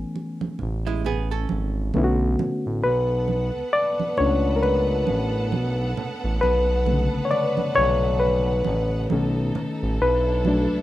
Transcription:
Already playing: reed electric piano E3 A3 B3 C#4 G#5
0.16 muted conga
0.41 high conga
0.59 analog synth bass A1, muted conga, low conga
0.87 hollow-body jazz guitar G#3 E4
1.04 hollow-body jazz guitar B3 G#4, low conga
1.31 hollow-body jazz guitar C#4 A4
1.49 analog synth bass G#1, high conga
1.94 analog synth bass B1, reed electric piano D3 A3 B3 C#4 E4, muted conga, high conga
2.04 reed electric piano F#4
2.39 muted conga, high conga, low conga
2.66 analog synth bass A1
2.84 analog synth bass B1, string section B3 A4 B4 F#5, reed electric piano B4
3.28 high conga
3.56 analog synth bass C#2
3.73 reed electric piano D5
4.00 high conga
4.17 analog synth bass C#2, reed electric piano A3 C#4 D4 C#5, muted conga, low conga
4.56 reed electric piano A#4
4.63 reed electric piano B4, muted conga
5.07 analog synth bass A1, high conga
5.52 analog synth bass B1, muted conga, high conga
5.97 low conga
6.24 analog synth bass A1
6.41 analog synth bass B1, reed electric piano B4, string section B4, muted conga
6.86 reed electric piano C#3 D3 A3, muted conga, high conga
7.14 analog synth bass B1
7.25 reed electric piano C#5
7.31 reed electric piano D5, muted conga
7.57 high conga
7.75 analog synth bass B1, reed electric piano C#5, low conga
8.20 reed electric piano B4
8.64 analog synth bass A1, high conga
9.10 analog synth bass B1, reed electric piano D#3 A3 C#4, string section D#4 A4, muted conga, high conga
9.55 muted conga, low conga
9.83 analog synth bass A1
10.01 analog synth bass B1, string section D4 E4, reed electric piano B4
10.45 reed electric piano F#3 A3 D4, high conga
10.72 analog synth bass C#2

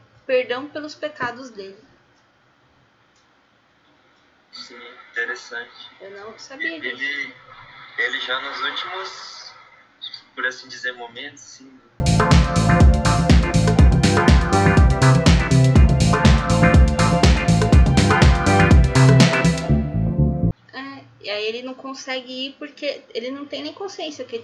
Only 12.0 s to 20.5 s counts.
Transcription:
Already playing: violin section D4 C5 F5
12.06 fingered electric bass A1, open hi-hat, tambourine
12.20 clav D3 F3 A3 C4 F4, muted fingered electric bass stroke, cross-stick, closed hi-hat
12.31 fingered electric bass D2, kick, snare, closed hi-hat, tambourine, high conga, low conga
12.44 closed hi-hat
12.56 fingered electric bass A1, open hi-hat
12.69 clav D3 F3 A3 C4 F4, tambourine, high conga
12.80 fingered electric bass D2, kick, closed hi-hat
12.94 closed hi-hat, tambourine
13.05 fingered electric bass A1, clav D3 F3 A3 C4 F4, open hi-hat, tambourine
13.18 muted fingered electric bass stroke, tambourine, high conga
13.29 fingered electric bass D2, kick, snare, closed hi-hat
13.43 clav D3 F3 A3 C4 F4, closed hi-hat
13.54 fingered electric bass A1, open hi-hat, tambourine, high conga
13.67 cross-stick, closed hi-hat, tambourine
13.79 fingered electric bass G1, clav D3 F3 G3 B3 F4, violin section F4 B4 G5, kick, closed hi-hat
13.92 closed hi-hat, high conga, low conga
14.03 fingered electric bass G2, snare, open hi-hat
14.17 clav D3 F3 G3 B3 F4, muted fingered electric bass stroke, cross-stick, closed hi-hat, tambourine
14.28 fingered electric bass G1, kick, snare, closed hi-hat, tambourine, high conga, low conga
14.41 closed hi-hat, tambourine
14.52 fingered electric bass G2, horn section G3 G4, open hi-hat, tambourine
14.66 clav D3 F3 G3 B3 F4, tambourine, high conga
14.77 fingered electric bass C2, horn section G3 G4, violin section C4 E5, kick, closed hi-hat, tambourine
14.90 horn section G3 G4, muted fingered electric bass stroke, closed hi-hat, tambourine
15.01 fingered electric bass C3, clav C3 E3 G3 B3 E4, open hi-hat
15.15 muted fingered electric bass stroke, closed hi-hat, tambourine, high conga
15.26 fingered electric bass C2, kick, snare, closed hi-hat
15.39 clav C3 E3 G3 B3 E4, closed hi-hat
15.51 fingered electric bass C3, open hi-hat, tambourine, high conga
15.64 closed hi-hat, tambourine
15.75 fingered electric bass D2, clav D3 F3 A3 C4 F4, violin section D4 C5 F5, kick, closed hi-hat
15.89 closed hi-hat, high conga, low conga
16.00 fingered electric bass A1, open hi-hat, tambourine
16.13 clav D3 F3 A3 C4 F4, muted fingered electric bass stroke, cross-stick, closed hi-hat, tambourine
16.24 fingered electric bass D2, kick, snare, closed hi-hat, tambourine, high conga, low conga
16.38 closed hi-hat, tambourine
16.49 fingered electric bass A1, open hi-hat, tambourine
16.62 clav D3 F3 A3 C4 F4, tambourine, high conga
16.74 fingered electric bass D2, kick, closed hi-hat, tambourine
16.87 closed hi-hat, tambourine
16.98 fingered electric bass A1, clav D3 F3 A3 C4 F4, open hi-hat, tambourine
17.12 tambourine, high conga
17.23 fingered electric bass D2, kick, snare, closed hi-hat
17.36 clav D3 F3 A3 C4 F4, closed hi-hat
17.48 fingered electric bass A1, open hi-hat, tambourine, high conga
17.62 cross-stick, closed hi-hat, tambourine
17.72 fingered electric bass G1, clav D3 F3 G3 B3 F4, violin section F4 B4 G5, kick, closed hi-hat
17.86 muted fingered electric bass stroke, closed hi-hat, tambourine, high conga, low conga
17.97 fingered electric bass G2, snare, open hi-hat, tambourine
18.10 clav D3 F3 G3 B3 F4, muted fingered electric bass stroke, cross-stick, closed hi-hat, tambourine
18.21 fingered electric bass G1, kick, snare, closed hi-hat, tambourine, high conga, low conga
18.35 closed hi-hat, tambourine
18.46 fingered electric bass G2, horn section G3 G4, open hi-hat, tambourine
18.59 clav D3 F3 G3 B3 F4, closed hi-hat, tambourine, high conga
18.70 fingered electric bass C2, violin section C4 E5, kick, closed hi-hat, tambourine
18.84 muted fingered electric bass stroke, closed hi-hat, tambourine
18.95 clav C3 E3 G3 B3 E4, fingered electric bass C3, open hi-hat, tambourine
19.08 cross-stick, closed hi-hat, tambourine, high conga
19.20 snare, closed hi-hat
19.33 clav C3 E3 G3 B3 E4, closed hi-hat, tambourine
19.44 open hi-hat, tambourine, high conga
19.57 closed hi-hat, tambourine
19.69 fingered electric bass D2, clav D3 F3 A3 C4 F4, violin section D4 C5 F5
19.94 fingered electric bass A1
20.06 clav D3 F3 A3 C4 F4, muted fingered electric bass stroke
20.18 fingered electric bass D2
20.43 fingered electric bass A1

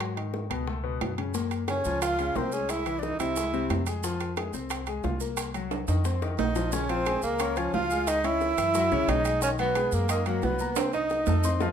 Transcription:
Already playing: upright bass G#2, grand piano F#3 F#4
0.00 high bongo, high timbale
0.17 grand piano D#3 D#4, high bongo, high timbale
0.34 high bongo, low timbale
0.50 upright bass C#2, grand piano B2 B3, high bongo, high timbale
0.67 grand piano A3 A4, high bongo
0.84 grand piano B2 B3
1.01 upright bass F#2, high bongo, low bongo, high timbale, low timbale
1.18 grand piano C#3 C#4, high timbale
1.34 grand piano A#2 A#3, high bongo, maracas
1.51 high bongo, high timbale, maracas
1.68 grand piano C#3 C#4, tenor saxophone C#4, flute C#5, high bongo, high timbale, low timbale, maracas
1.84 upright bass C#2, grand piano F3 F4, high bongo, maracas
2.02 tenor saxophone F4, flute F5, high bongo, high timbale, maracas
2.19 grand piano C#3 C#4, high timbale, maracas
2.35 upright bass C2, grand piano A#3 A#4, tenor saxophone C4, flute C5, high bongo, low bongo, low timbale, maracas
2.52 grand piano G#3 G#4, tenor saxophone C#4, flute C#5, maracas
2.69 tenor saxophone E4, flute E5, high bongo, high timbale, maracas
2.86 grand piano E3 E4, high bongo, high timbale, maracas
2.99 tenor saxophone D4 D#4, flute D5 D#5, high bongo, low timbale, maracas
3.19 upright bass C2, grand piano C3 C4, tenor saxophone E4, flute E5, high timbale, maracas
3.36 grand piano G#3 G#4, high bongo, maracas
3.53 grand piano C3 C4, maracas
3.70 upright bass F2, high bongo, low bongo, high timbale, low timbale, maracas
3.86 grand piano G#3 G#4, high timbale, maracas
4.03 grand piano F3 F4, high bongo, maracas
4.20 high bongo, high timbale, maracas
4.36 grand piano G#3 G#4, high bongo, high timbale, low timbale, maracas
4.53 upright bass C2, grand piano C4 C5, high bongo, maracas
4.70 high bongo, high timbale, maracas
4.86 grand piano G#3 G#4, high timbale, maracas
5.03 upright bass C2, grand piano F4 F5, high bongo, low bongo, low timbale, maracas
5.20 grand piano A#3 A#4, maracas
5.37 high bongo, high timbale, maracas
5.54 grand piano F#3 F#4, high bongo, high timbale, maracas
5.71 high bongo, high timbale, maracas
5.88 upright bass F2, grand piano D#3 D#4, high bongo, high timbale, maracas
6.05 grand piano C4 C5, high bongo, maracas
6.22 grand piano D#3 D#4, high bongo, maracas
6.38 upright bass A#1, tenor saxophone D#4, flute D#5, high bongo, low timbale, maracas
6.55 grand piano F3 F4, low bongo, low timbale, maracas
6.72 grand piano C#3 C#4 C#5, tenor saxophone C#4, flute C#5, high bongo, maracas
6.89 grand piano F3 F4 F5, tenor saxophone C4, flute C5, high bongo, high timbale, maracas
7.05 grand piano G#3 G#4 G#5, high bongo, high timbale, low timbale, maracas
7.22 upright bass C#2, tenor saxophone A#3, flute A#4, high bongo, maracas
7.39 grand piano C#4 C#5 C#6, high bongo, high timbale, maracas
7.56 grand piano F3 F4 F5, tenor saxophone C#4, flute C#5, high timbale, maracas
7.73 upright bass C#2, tenor saxophone F4, flute F5, high bongo, low bongo, low timbale, maracas
7.90 grand piano G#3 G#4 G#5, maracas
8.07 tenor saxophone D#4, flute D#5, high bongo, high timbale, maracas
8.24 grand piano C#4 C#5 C#6, tenor saxophone E4, flute E5, high bongo, high timbale, maracas
8.41 high bongo, low timbale, maracas
8.58 upright bass F#2, grand piano E3 E4 E5, high bongo, high timbale, maracas
8.74 grand piano F#3 F#4 F#5, high bongo, maracas
8.91 upright bass C2, grand piano C#3 C#4 C#5, maracas
9.08 upright bass B1, tenor saxophone D#4, flute D#5, high bongo, low bongo, high timbale, low timbale, maracas
9.25 grand piano G#3 G#4 G#5, high timbale, maracas
9.41 grand piano D#3 D#4 D#5, tenor saxophone C#4, flute C#5, high bongo, maracas
9.58 grand piano F#3 F#4 F#5, tenor saxophone B3, flute B4, high bongo, high timbale, maracas
9.75 grand piano G#3 G#4 G#5, high bongo, high timbale, low timbale, maracas
9.92 upright bass F#2, tenor saxophone A#3, flute A#4, high bongo, maracas
10.09 grand piano D#4 D#5 D#6, high bongo, high timbale, maracas
10.26 grand piano F#3 F#4 F#5, tenor saxophone A#3, flute A#4, high timbale, maracas
10.42 upright bass C2, tenor saxophone B3, flute B4, high bongo, low bongo, low timbale, maracas
10.59 grand piano A#3 A#4 A#5, maracas
10.76 tenor saxophone C4, flute C5, high bongo, high timbale, maracas
10.93 grand piano D#4 D#5 D#6, tenor saxophone D#4, flute D#5, high bongo, high timbale, maracas
11.10 high bongo, maracas
11.26 upright bass F2, grand piano A3 A4 A5, high bongo, low timbale, maracas
11.43 grand piano C4 C5 C6, high bongo, maracas
11.60 grand piano F3 F4 F5, high bongo, low timbale, maracas

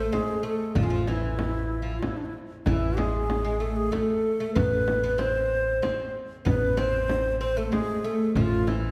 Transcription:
Already playing: oud A3, ney A4
0.12 oud G#3, ney G#4, frame drum
0.43 oud A3, ney A4
0.75 upright bass A1, oud F3, ney F4, frame drum
0.83 oud G#3
0.90 oud F3
1.07 oud E3, ney E4, frame drum
1.39 frame drum
1.82 oud F3
1.99 ney F4, frame drum
2.07 ney E4
2.17 ney D4
2.25 ney E4
2.66 upright bass A1, oud E3, ney E4, frame drum
2.97 oud G#3, ney G#4, frame drum
3.30 frame drum
3.44 oud G#3
3.60 oud A3, ney A4
3.76 ney G#4
3.92 oud A3, ney A4, frame drum
4.40 oud A3
4.55 upright bass A1, oud B3, ney B4, frame drum
4.88 frame drum
5.04 oud B3
5.18 oud C4, ney C5, frame drum
5.82 oud C4, frame drum
6.45 upright bass A1, oud B3, ney B4, frame drum
6.77 oud C4, ney C5, frame drum
7.09 frame drum
7.41 oud C4, ney C5
7.57 oud A3, ney A4
7.72 oud G#3, ney G#4, frame drum
8.04 oud A3, ney A4
8.35 upright bass A1, oud F3, ney F4, frame drum
8.67 oud E3, ney E4, frame drum

